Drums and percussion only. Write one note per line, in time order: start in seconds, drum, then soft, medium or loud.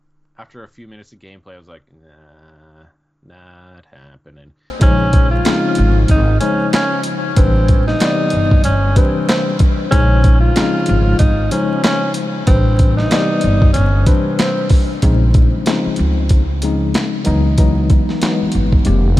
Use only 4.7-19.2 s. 4.81 kick loud
4.81 closed hi-hat loud
5.13 kick loud
5.13 closed hi-hat medium
5.45 finger snap medium
5.45 snare loud
5.45 clap medium
5.45 closed hi-hat loud
5.75 closed hi-hat medium
6.08 kick medium
6.08 closed hi-hat medium
6.41 closed hi-hat medium
6.73 finger snap medium
6.73 snare loud
6.73 clap medium
6.73 closed hi-hat medium
7.04 closed hi-hat medium
7.36 kick loud
7.36 closed hi-hat loud
7.68 kick loud
7.68 closed hi-hat medium
7.88 snare soft
8.00 finger snap medium
8.00 snare loud
8.00 clap medium
8.00 closed hi-hat loud
8.30 closed hi-hat medium
8.51 kick medium
8.64 closed hi-hat medium
8.96 kick medium
8.96 closed hi-hat medium
9.29 finger snap medium
9.29 snare loud
9.29 clap loud
9.29 closed hi-hat medium
9.59 kick loud
9.59 closed hi-hat medium
9.92 kick loud
9.92 closed hi-hat loud
10.24 kick loud
10.24 closed hi-hat medium
10.56 finger snap medium
10.56 snare loud
10.56 clap medium
10.56 closed hi-hat loud
10.86 closed hi-hat medium
11.19 kick medium
11.19 closed hi-hat medium
11.51 closed hi-hat medium
11.84 finger snap medium
11.84 snare loud
11.84 clap loud
11.84 closed hi-hat medium
12.14 closed hi-hat medium
12.47 kick loud
12.47 closed hi-hat loud
12.79 kick loud
12.79 closed hi-hat medium
12.98 snare soft
13.11 finger snap medium
13.11 snare loud
13.11 clap medium
13.11 closed hi-hat loud
13.41 closed hi-hat medium
13.62 kick loud
13.74 closed hi-hat medium
14.06 kick loud
14.06 closed hi-hat medium
14.39 finger snap medium
14.39 snare loud
14.39 clap loud
14.39 closed hi-hat medium
14.69 kick loud
14.69 open hi-hat medium
15.02 kick loud
15.02 closed hi-hat medium
15.34 kick loud
15.34 closed hi-hat medium
15.66 snare loud
15.66 clap medium
15.66 closed hi-hat loud
15.96 closed hi-hat medium
16.29 kick medium
16.29 closed hi-hat medium
16.62 closed hi-hat medium
16.94 snare loud
16.94 clap medium
16.94 closed hi-hat medium
17.25 closed hi-hat medium
17.58 kick loud
17.58 closed hi-hat medium
17.90 kick loud
17.90 closed hi-hat medium
18.09 snare soft
18.22 snare loud
18.22 clap medium
18.22 closed hi-hat loud
18.52 closed hi-hat medium
18.72 kick medium
18.85 closed hi-hat medium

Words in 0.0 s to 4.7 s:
after a few minutes of gameplay, I was like, nah, not happening.